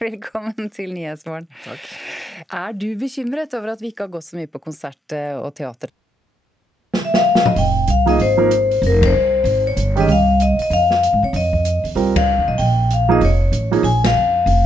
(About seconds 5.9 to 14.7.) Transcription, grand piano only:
8.06 8.18 F3 medium
8.06 8.18 A#3 soft
8.06 8.18 D#4 soft
8.06 8.18 G#4 medium
8.37 8.49 F3 medium
8.37 8.49 A#3 medium
8.37 8.49 D#4 medium
8.37 8.50 A#4 medium
9.96 10.07 D#3 medium
9.96 10.07 G#3 soft
9.96 10.07 C#4 medium
9.96 10.07 G4 medium
11.95 12.13 G3 soft
11.95 12.13 C4 soft
11.95 12.13 F4 soft
11.95 12.14 A#4 medium
13.08 13.19 F3 medium
13.08 13.20 A#3 medium
13.08 13.20 D#4 medium
13.08 13.20 G#4 medium
13.71 13.82 F3 medium
13.71 13.82 A#3 medium
13.71 13.82 D#4 medium
13.71 13.83 G#4 medium

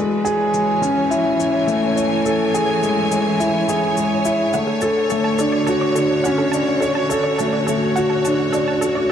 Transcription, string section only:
0.00 4.54 E3 medium
0.00 1.80 F#4 medium
0.00 1.07 B4 medium
0.31 9.12 C#5 medium
0.60 5.67 G#5 medium
4.54 9.11 D3 medium
5.39 9.12 F#4 medium

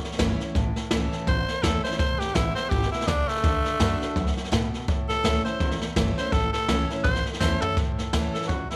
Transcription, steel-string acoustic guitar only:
0.00 0.53 E2 medium
0.19 0.39 E3 medium
0.19 0.40 A3 loud
0.19 0.40 C#4 loud
0.19 0.39 E4 loud
0.40 0.56 C#4 medium
0.40 0.55 E4 medium
0.56 1.25 A2 medium
0.91 1.26 E3 loud
0.91 1.26 A3 loud
0.91 1.27 C#4 medium
0.91 1.27 E4 medium
1.28 1.97 E2 medium
1.64 1.84 E3 medium
1.64 1.84 A3 medium
1.64 1.85 C#4 medium
1.64 1.83 E4 medium
1.85 2.00 C#4 soft
1.85 1.99 E4 medium
2.00 2.69 E2 loud
2.35 2.55 E3 medium
2.35 2.56 G#3 medium
2.35 2.56 B3 medium
2.35 2.55 E4 loud
2.56 2.72 B3 soft
2.56 2.71 E4 medium
2.72 3.07 B2 medium
3.08 3.42 C#3 medium
3.44 3.79 D3 medium
3.80 4.00 D3 medium
3.80 4.01 A3 medium
3.80 4.01 D4 loud
3.80 4.00 F#4 loud
4.01 4.17 D4 medium
4.01 4.16 F#4 medium
4.17 4.51 F#2 medium
4.52 4.87 B2 medium
4.88 5.57 A2 medium
5.24 5.44 E3 medium
5.24 5.45 A3 medium
5.24 5.45 C#4 loud
5.24 5.44 E4 loud
5.45 5.61 C#4 soft
5.45 5.59 E4 medium
5.61 6.30 E2 medium
5.96 6.17 E3 loud
5.96 6.17 A3 medium
5.96 6.17 C#4 medium
5.96 6.17 E4 loud
6.18 6.33 C#4 medium
6.18 6.32 E4 medium
6.33 7.02 A2 loud
6.69 6.89 E3 medium
6.69 6.90 A3 medium
6.69 6.90 C#4 loud
6.69 6.89 E4 loud
6.91 7.05 C#4 medium
6.91 7.05 E4 medium
7.04 7.74 E2 medium
7.41 7.61 E3 medium
7.41 7.61 A3 medium
7.41 7.62 C#4 loud
7.41 7.61 E4 loud
7.62 7.78 C#4 medium
7.62 7.77 E4 medium
7.78 8.46 A2 medium
8.13 8.48 E3 medium
8.13 8.48 A3 medium
8.13 8.48 C#4 loud
8.13 8.49 E4 loud
8.50 8.76 E2 medium

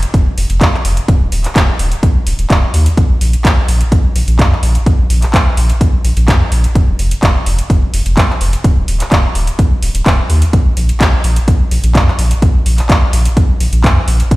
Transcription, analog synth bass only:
0.14 0.29 F1 medium
0.37 0.45 F1 medium
0.50 0.63 F1 medium
0.61 0.76 C2 medium
0.85 0.99 F1 loud
1.08 1.16 D#1 loud
1.21 1.28 D#1 medium
1.32 1.47 D#1 medium
1.56 1.70 D#1 medium
1.79 1.94 D#1 medium
2.03 2.18 A#1 medium
2.27 2.34 D#1 medium
2.39 2.46 D#1 loud
2.50 2.65 D#1 loud
2.74 2.88 D#2 medium
2.97 3.05 A#1 loud
3.10 3.17 A#1 medium
3.21 3.36 A#1 medium
3.45 3.59 A#1 medium
3.68 3.83 A#1 medium
3.92 4.07 A#1 medium
4.16 4.23 A#1 medium
4.28 4.41 A#1 medium
4.39 4.54 F2 medium
4.63 4.77 A#1 loud
4.86 4.94 A#1 loud
4.99 5.06 A#1 medium
5.10 5.25 A#1 medium
5.34 5.48 A#1 medium
5.57 5.72 A#1 medium
5.81 5.96 A#1 medium
6.05 6.12 A#1 medium
6.17 6.30 A#1 medium
6.28 6.43 F2 medium
6.52 6.66 A#1 loud
6.75 6.83 F1 medium
6.88 6.95 F1 medium
6.99 7.14 F1 medium
7.23 7.37 F1 medium
7.46 7.61 F1 medium
7.70 7.85 F1 medium
7.94 8.01 F1 medium
8.06 8.19 F1 medium
8.17 8.32 C2 medium
8.41 8.55 F1 loud
8.64 8.72 D#1 medium
8.76 8.83 D#1 medium
8.88 9.03 D#1 medium
9.12 9.26 D#1 medium
9.35 9.50 D#1 medium
9.59 9.73 A#1 medium
9.82 9.90 D#1 medium
9.94 10.02 D#1 loud
10.06 10.21 D#1 loud
10.30 10.44 D#2 medium
10.53 10.61 A#1 medium
10.65 10.72 A#1 medium
10.77 10.91 A#1 medium
11.01 11.15 A#1 medium
11.24 11.39 A#1 medium
11.48 11.62 A#1 medium
11.71 11.79 A#1 medium
11.84 11.96 A#1 medium
11.95 12.10 F2 medium
12.19 12.33 A#1 loud
12.42 12.50 A#1 loud
12.54 12.61 A#1 medium
12.66 12.81 A#1 medium
12.90 13.04 A#1 medium
13.13 13.28 A#1 medium
13.37 13.51 A#1 medium
13.60 13.68 A#1 medium
13.73 13.85 A#1 medium
13.84 13.99 F2 medium
14.08 14.22 A#1 loud
14.31 14.36 F1 medium

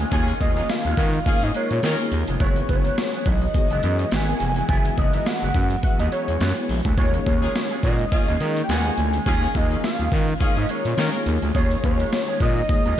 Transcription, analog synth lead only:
0.13 0.25 G#5 loud
0.41 0.71 D#5 loud
0.70 1.27 F5 loud
1.27 1.45 F5 loud
1.43 1.55 D#5 medium
1.56 2.09 C#5 medium
2.42 2.68 C#5 medium
2.70 3.29 C#5 loud
3.27 4.14 D#5 loud
4.13 4.69 G#5 loud
4.70 4.96 G#5 loud
4.98 5.29 D#5 loud
5.27 5.83 F#5 loud
5.84 5.99 F#5 loud
6.00 6.11 D#5 medium
6.12 6.65 C#5 medium
6.98 7.24 C#5 medium
7.27 7.80 C#5 loud
7.84 8.59 D#5 loud
8.64 8.71 G5 medium
8.70 9.27 G#5 loud
9.27 9.58 G#5 loud
9.56 9.84 D#5 loud
9.85 10.37 F5 loud
10.42 10.59 F5 loud
10.58 10.70 D#5 medium
10.71 11.23 C#5 medium
11.56 11.82 C#5 medium
11.85 12.37 C#5 loud
12.42 12.99 D#5 loud

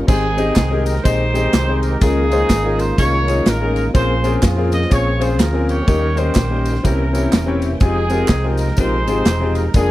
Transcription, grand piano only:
0.07 0.82 G#2 medium
0.07 0.25 C4 medium
0.07 0.25 D#4 medium
0.07 0.25 G4 medium
0.07 0.25 G#4 medium
0.07 0.25 C5 medium
0.37 0.53 C4 medium
0.37 0.53 D#4 medium
0.37 0.53 G4 medium
0.37 0.54 G#4 medium
0.37 0.54 D#5 loud
0.71 0.92 C4 medium
0.71 0.93 D#4 medium
0.71 0.93 G4 medium
0.71 0.93 G#4 medium
0.71 0.93 A#4 medium
1.04 1.21 C4 medium
1.04 1.22 D#4 medium
1.04 1.22 G4 medium
1.04 1.22 G#4 medium
1.04 1.22 D#5 medium
1.34 1.50 C4 medium
1.34 1.51 D#4 medium
1.34 1.51 G4 medium
1.34 1.51 G#4 medium
1.34 1.51 D#5 medium
1.67 1.89 C4 medium
1.67 1.90 D#4 medium
1.67 1.90 G4 medium
1.67 1.90 G#4 medium
1.67 1.90 C5 medium
2.01 2.76 C#3 medium
2.01 2.18 C#4 medium
2.01 2.19 D#4 medium
2.01 2.19 F4 medium
2.01 2.19 G#4 medium
2.01 2.19 A#4 medium
2.31 2.47 C#4 medium
2.31 2.47 D#4 medium
2.31 2.47 F4 medium
2.31 2.48 G#4 medium
2.31 2.48 C5 medium
2.64 2.86 C#4 medium
2.64 2.86 D#4 medium
2.64 2.86 F4 medium
2.64 2.87 G#4 medium
2.64 2.87 A#4 medium
2.98 3.15 C#4 medium
2.98 3.15 D#4 medium
2.98 3.16 F4 medium
2.98 3.16 G#4 medium
2.98 3.16 C#5 medium
3.27 3.43 C#4 medium
3.27 3.44 D#4 medium
3.27 3.44 F4 medium
3.27 3.44 G#4 medium
3.27 3.44 C#5 medium
3.61 3.82 C#4 medium
3.61 3.83 D#4 medium
3.61 3.83 F4 medium
3.61 3.83 G#4 medium
3.61 3.83 A#4 medium
3.94 4.69 A#2 medium
3.94 4.11 C4 medium
3.94 4.11 C#4 medium
3.94 4.12 F4 medium
3.94 4.12 G#4 medium
3.94 4.12 A#4 medium
4.24 4.40 C4 medium
4.24 4.40 C#4 medium
4.24 4.40 F4 medium
4.24 4.41 G#4 medium
4.24 4.41 A#4 medium
4.56 4.79 C4 medium
4.56 4.79 C#4 medium
4.56 4.79 F4 medium
4.56 4.79 G#4 medium
4.56 4.80 A#4 medium
4.89 5.07 C4 medium
4.89 5.08 C#4 medium
4.89 5.08 F4 medium
4.89 5.08 G#4 medium
4.89 5.08 C#5 medium
5.20 5.36 C4 medium
5.20 5.36 C#4 medium
5.20 5.37 F4 medium
5.20 5.37 G#4 medium
5.20 5.37 C5 medium
5.53 5.75 C4 medium
5.53 5.75 C#4 medium
5.53 5.76 F4 medium
5.53 5.76 G#4 medium
5.53 5.76 A#4 medium
5.87 6.62 D#3 medium
5.87 6.04 A#3 medium
5.87 6.04 C#4 medium
5.87 6.05 D#4 medium
5.87 6.05 G4 medium
5.87 6.05 A#4 medium
6.16 6.33 A#3 medium
6.16 6.33 C#4 medium
6.16 6.33 D#4 medium
6.16 6.34 G4 medium
6.16 6.34 C5 medium
6.50 6.72 A#3 medium
6.50 6.72 C#4 medium
6.50 6.72 D#4 medium
6.50 6.73 G4 medium
6.50 6.73 A#4 medium
6.83 7.58 C3 medium
6.83 7.01 C4 medium
6.83 7.01 C#4 medium
6.83 7.01 E4 medium
6.83 7.02 G4 medium
6.83 7.02 A#4 medium
7.13 7.29 C4 medium
7.13 7.30 C#4 medium
7.13 7.30 E4 medium
7.13 7.30 G4 medium
7.13 7.30 C#5 medium
7.46 7.68 C4 medium
7.46 7.69 C#4 medium
7.46 7.69 E4 medium
7.46 7.69 G4 medium
7.46 7.69 C#5 medium
7.80 7.98 C4 medium
7.80 7.98 D#4 medium
7.80 7.98 F4 medium
7.80 7.98 G4 medium
7.80 7.99 G#4 medium
8.10 8.26 C4 medium
8.10 8.26 D#4 medium
8.10 8.27 F4 medium
8.10 8.27 G4 medium
8.10 8.27 A#4 medium
8.44 8.65 C4 medium
8.44 8.66 D#4 medium
8.44 8.66 F4 medium
8.44 8.66 G4 medium
8.44 8.66 A#4 medium
8.78 8.94 C4 medium
8.78 8.95 D#4 medium
8.78 8.95 F4 medium
8.78 8.95 G4 medium
8.78 8.95 A#4 medium
9.07 9.23 C4 medium
9.07 9.23 D#4 medium
9.07 9.24 F4 medium
9.07 9.24 G4 medium
9.07 9.24 G#4 medium
9.40 9.62 C4 medium
9.40 9.62 D#4 medium
9.40 9.62 F4 medium
9.40 9.63 G4 medium
9.40 9.63 G#4 medium
9.75 9.91 A#3 medium
9.75 9.91 D4 medium
9.75 9.91 F4 medium
9.75 9.91 G#4 medium
9.75 9.91 A#4 medium

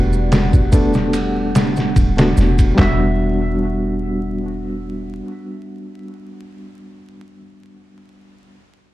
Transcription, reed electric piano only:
0.00 0.72 A3 medium
0.00 0.73 B3 medium
0.00 0.74 D4 medium
0.00 0.70 F#4 medium
0.00 2.80 B4 medium
0.72 1.50 A3 medium
0.72 1.51 B3 medium
0.72 1.51 D4 medium
0.72 1.51 A4 loud
2.17 2.73 A3 medium
2.17 2.74 B3 medium
2.17 2.74 D4 medium
2.17 2.75 F#4 medium
2.75 6.89 G3 medium
2.75 6.92 B3 medium
2.79 6.94 D4 medium
2.79 6.96 F#4 loud

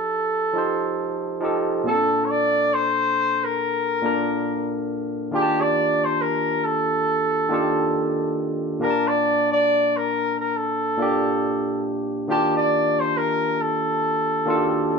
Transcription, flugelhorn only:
0.00 1.39 A4 medium
1.87 2.26 A4 loud
2.25 2.32 C#5 medium
2.30 2.75 D5 loud
2.74 3.46 C5 loud
3.44 4.74 A#4 medium
5.35 5.63 G4 loud
5.61 6.06 D5 loud
6.05 6.23 C5 loud
6.21 6.66 A#4 loud
6.64 8.38 A4 loud
8.83 9.10 A#4 loud
9.08 9.51 D5 loud
9.52 9.98 D5 loud
9.97 10.39 A#4 loud
10.39 10.58 A#4 medium
10.57 11.86 A4 medium
12.31 12.54 G4 loud
12.57 13.02 D5 loud
13.00 13.19 C5 loud
13.17 13.63 A#4 loud
13.61 14.98 A4 medium

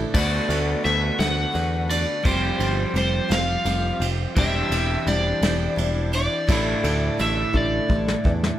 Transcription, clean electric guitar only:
0.00 0.13 A2 medium
0.00 0.13 D3 medium
0.00 0.14 A3 medium
0.00 0.14 D4 medium
0.00 0.15 E4 loud
0.14 2.23 D3 medium
0.14 2.24 A3 loud
0.14 2.24 B3 loud
0.14 2.25 F#4 medium
2.24 4.34 F3 loud
2.24 4.34 G3 medium
2.24 4.35 C4 loud
2.24 4.35 G4 loud
4.36 6.45 E3 medium
4.36 6.46 C4 medium
4.36 6.51 D4 loud
4.36 6.47 G4 loud
6.48 8.58 A2 medium
6.48 8.58 D3 medium
6.48 8.58 A3 medium
6.48 8.58 D4 loud
6.48 8.58 E4 loud

